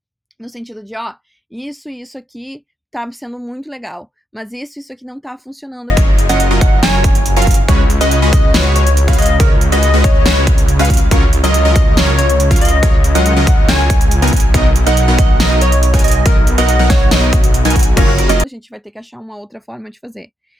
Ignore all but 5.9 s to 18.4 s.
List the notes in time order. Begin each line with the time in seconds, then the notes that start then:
Already playing: F#1 D#5, downlifter
5.97 F#3 C#4 F4 A#4 C#5, kick, closed hi-hat
6.18 closed hi-hat
6.29 F#3 C#4 F4 A#4 D#5 F#5, closed hi-hat
6.40 closed hi-hat
6.51 F#3 C#4 F4 A#4 D#5
6.61 F#5, kick, closed hi-hat
6.83 F#3 C#4 F4 A#4 C#5 G#5, snare, closed hi-hat
7.04 kick, closed hi-hat
7.15 closed hi-hat
7.26 closed hi-hat
7.37 F#3 C#4 F4 A#4 F5, closed hi-hat
7.42 closed hi-hat
7.47 kick, closed hi-hat
7.51 closed hi-hat
7.54 closed hi-hat
7.68 C#2 G#3 C#4 F#4 B4 C#5, kick, closed hi-hat
7.90 closed hi-hat
8.01 G#3 C#4 F#4 B4 D#5, closed hi-hat
8.11 closed hi-hat
8.22 G#3 C#4 F#4 B4 D#5
8.33 D#5, kick, closed hi-hat
8.54 G#3 C#4 F#4 B4 C#5, snare, closed hi-hat
8.76 C#5, closed hi-hat
8.87 closed hi-hat
8.97 closed hi-hat
9.08 G#3 C#4 F#4 B4 F5, kick, closed hi-hat
9.13 closed hi-hat
9.18 D#5, closed hi-hat
9.22 closed hi-hat
9.26 D#5, closed hi-hat
9.40 G#3 C#4 F#4 A#4 B4 C#5, kick, closed hi-hat
9.61 closed hi-hat
9.72 G#3 C#4 F#4 B4 D#5, closed hi-hat
9.83 D#5, closed hi-hat
9.94 G#3 C#4 F#4 B4 D#5
10.04 C#5, kick, closed hi-hat
10.15 C#5
10.26 G#3 C#4 F#4 B4 C#5, snare, closed hi-hat
10.47 kick, closed hi-hat
10.58 closed hi-hat
10.68 closed hi-hat
10.79 G#3 C#4 F#4 B4 F5, closed hi-hat
10.85 closed hi-hat
10.90 kick, closed hi-hat
10.94 closed hi-hat
10.97 closed hi-hat
11.11 C#2 F#3 C#4 F4 A#4 C#5, kick, closed hi-hat
11.33 closed hi-hat
11.44 F#3 C#4 F4 A#4 D#5, closed hi-hat
11.54 closed hi-hat
11.65 F#3 C#4 F4 A#4 D#5
11.76 D#5, kick, closed hi-hat
11.97 F#3 C#4 F4 A#4 C#5, snare, closed hi-hat
12.18 C#5, closed hi-hat
12.29 closed hi-hat
12.40 closed hi-hat
12.51 F#3 C#4 F4 A#4 F5, kick, closed hi-hat
12.56 closed hi-hat
12.61 D#5, closed hi-hat
12.65 closed hi-hat
12.68 closed hi-hat
12.83 F#3 C#4 F4 A#4 C#5, kick, closed hi-hat
13.04 closed hi-hat
13.15 F#3 C#4 F4 A#4 D#5 F#5, closed hi-hat
13.26 closed hi-hat
13.37 F#3 C#4 F4 A#4 D#5
13.47 F#5, kick, closed hi-hat
13.69 F#3 C#4 F4 A#4 C#5 G#5, snare, closed hi-hat
13.90 kick, closed hi-hat
14.01 closed hi-hat
14.11 closed hi-hat
14.22 F#3 B3 D#4 A#4 G#5, closed hi-hat
14.27 closed hi-hat
14.33 B1, kick, closed hi-hat
14.36 closed hi-hat
14.40 closed hi-hat
14.54 F#3 B3 D#4 A#4 D#5, kick, closed hi-hat
14.76 closed hi-hat
14.87 F#3 B3 D#4 A#4 D#5 F#5, closed hi-hat
14.97 closed hi-hat
15.08 F#3 B3 D#4 A#4 F#5
15.18 D#5, kick, closed hi-hat
15.40 F#3 B3 D#4 A#4 D#5, snare, closed hi-hat
15.61 C#5, closed hi-hat
15.72 closed hi-hat
15.83 closed hi-hat
15.94 F#3 B3 D#4 A#4 G#5, kick, closed hi-hat
15.99 closed hi-hat
16.04 D#5, closed hi-hat
16.08 closed hi-hat
16.11 D#5, closed hi-hat
16.26 F#3 B3 D#4 A#4 D#5, kick, closed hi-hat
16.47 closed hi-hat
16.58 F#3 B3 D#4 A#4 D#5 F#5, closed hi-hat
16.69 D#5, closed hi-hat
16.79 F#3 B3 D#4 A#4 F#5
16.90 C#5, kick, snare, closed hi-hat
17.01 C#5
17.11 F#3 B3 D#4 A#4 D#5, snare, closed hi-hat, swell
17.33 kick, closed hi-hat
17.44 closed hi-hat
17.54 closed hi-hat
17.65 F#3 B3 D#4 A#4 G#5, closed hi-hat
17.70 closed hi-hat
17.76 kick, closed hi-hat
17.79 closed hi-hat
17.83 closed hi-hat
17.96 F#1 F#3 A#3 C#4 F4 A#4 C#5, kick, closed hi-hat, crash
18.08 F#4
18.18 A#4, closed hi-hat
18.27 F#3 A#3 C#4 F4 A#4 C#5 D#5, closed hi-hat
18.40 A#4, closed hi-hat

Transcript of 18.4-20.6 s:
a gente vai ter que achar uma outra forma de fazer.